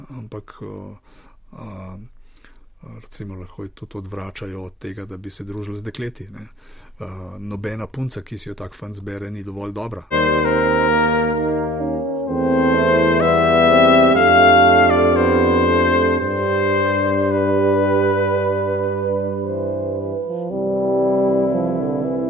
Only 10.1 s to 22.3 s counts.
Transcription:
Already playing: tuba D#2, trombone G3, euphonium D#4, french horn section A#4, cornet C5
10.43 trombone C4, cornet A#4
10.89 trombone A#3
11.34 trombone A#3, euphonium D#4
11.82 euphonium C#4
12.28 tuba E2, trombone A3, euphonium C4, french horn section C5, cornet C5
12.75 euphonium E4
13.21 trombone G3, euphonium B3, french horn section G4, cornet E5
13.69 euphonium C4
14.15 tuba F2, trombone A3, euphonium D4, cornet F5
14.90 cornet D5
15.15 trombone B3, cornet C5
15.68 trombone A3
16.20 tuba G2, trombone G3, euphonium D4, french horn section G4, cornet C5
17.31 french horn section G4, cornet B4
18.37 french horn section B4
19.44 euphonium E3, french horn section C5
19.99 french horn section B4
20.27 euphonium F3
20.50 tuba C2, trombone E3, euphonium G3, french horn section C4, cornet E4
21.54 euphonium F3
21.80 euphonium D3
22.05 euphonium E3

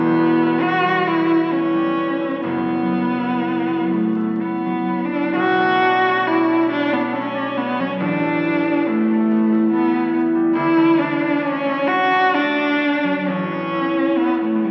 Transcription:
Already playing: harp E1 E2 G3 B3 E4, cello B3
0.17 harp B3
0.40 harp E4
0.62 harp B3, cello F#4
0.84 harp G3
1.06 harp B3, cello E4
1.28 harp E4
1.51 harp B3, cello C#4
1.74 harp G3
1.97 harp B3
2.21 harp E4
2.43 harp F#1 F#2, cello B3
2.68 harp F#3
2.93 harp B3
3.19 harp E4
3.43 harp B3
3.67 harp F#3
3.93 cello A3, harp B3
4.17 harp E4
4.41 harp B3, cello B3
4.65 harp F#3
4.89 harp B3
5.05 cello D4
5.13 harp E4
5.36 harp B1, cello F#4
5.58 harp A3
5.82 harp D4
6.04 harp C#4
6.26 harp D4, cello E4
6.48 harp A3
6.70 harp C#4, cello D4
6.91 cello B3, harp D4
7.13 harp A3, cello C#4
7.34 harp D4
7.57 cello B3, harp C#4
7.79 harp F#3, cello C#4
8.00 harp A1, cello D4
8.23 harp A3
8.45 harp E4
8.67 harp B3
8.88 cello A3, harp E4
9.11 harp A3
9.31 harp B3
9.52 harp E4
9.72 harp A3, cello B3
9.94 harp E4
10.14 harp B3
10.35 harp G3
10.54 harp D2, cello E4
10.77 harp A3
10.98 harp D4, cello D4
11.20 harp C#4
11.41 cello C#4, harp D4
11.66 harp A3
11.87 harp C#4, cello F#4
12.11 harp D4
12.34 harp A3, cello D4
12.58 harp D4
12.81 harp C#4
13.04 harp F#3
13.27 harp A1, cello C#4
13.51 harp B3
13.74 harp E4
13.96 harp C#4
14.18 cello B3, harp E4
14.42 cello A3, harp B3
14.64 cello G3, harp C#4

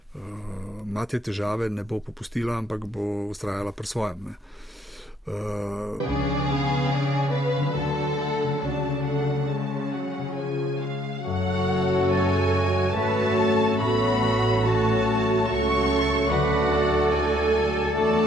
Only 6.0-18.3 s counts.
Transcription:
Already playing: harp C#3 F3 D4
6.02 violin section G#4, harp B4
6.07 double bass section C#2, cello section C#3, viola section C#4 D4, violin section D5
6.49 viola section B3 C#4, violin section F5
6.91 viola section C#4 D4, violin section D5
7.31 viola section B3 C#4, violin section B4 F5
7.57 harp D3
7.61 harp F#3
7.66 harp F#4
7.70 cello section D3, harp A4
7.74 double bass section D2, viola section F#3 F#4, violin section A4 A5
8.18 viola section A3 A4, violin section F#5
8.43 harp C#3
8.48 harp F#3
8.52 harp F#4
8.56 cello section C#3, harp A4
8.62 double bass section C#2, viola section F#3 F#4, violin section D4 A5
9.06 viola section A3 A4, violin section F#5
9.50 viola section G#3, violin section C#4 A5
9.93 viola section F#3, violin section F#5
10.18 harp C#3
10.23 harp G#3
10.28 harp F4
10.32 harp G#4
10.38 viola section F3, violin section G#5
10.81 viola section G#3, violin section F5
11.24 double bass section F#1, harp F#2, french horn section F#3, viola section F#3 F#4, bassoon A3, clarinet F#4, violin section A4 C#5 F#5, cor anglais C#5
11.70 harp C#4
12.12 french horn section G#3, harp B3, cello section A4, violin section G#5
12.53 harp C#4, cello section F#4
12.95 double bass section G#1, viola section F#3 F#4, french horn section A3, harp A3, bassoon A3, clarinet F#4, violin section A4 C#5 A5, cello section B4, cor anglais C#5
13.38 harp C#4, cello section A4
13.80 double bass section A1, harp A2, viola section F#3 F#4, bassoon A3, french horn section B3, clarinet F#4, cello section F#4, violin section A4 C#5 B5, cor anglais C#5
14.24 harp C#4
14.65 viola section F#3 F#4, bassoon A3, french horn section A3, harp B3, clarinet F#4, violin section A4 C#5 A5, cor anglais C#5
15.06 harp C#4
15.46 double bass section C#2, viola section F#3 F#4, harp A3, bassoon A3, french horn section C#4, cello section F#4, clarinet F#4, violin section A4 C#6, cor anglais C#5
15.51 violin section C#5
15.88 harp C#4, cello section A4
16.29 double bass section D2, harp D3, french horn section F#3, viola section F#3 F#4, bassoon A3, clarinet F#4, violin section A4 D5 F#5, cello section B4, cor anglais D5
16.70 harp F#4, cello section A4
17.12 french horn section G#3, harp E4, violin section G#5
17.54 harp F#4
17.93 double bass section E2, viola section F#3 F#4, french horn section A3, bassoon A3, harp D4, clarinet F#4, violin section A4 D5 A5, cor anglais D5

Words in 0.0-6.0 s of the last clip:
ima te težave, ne bo popustila, ampak bo ustrajala pri svojem. Uh,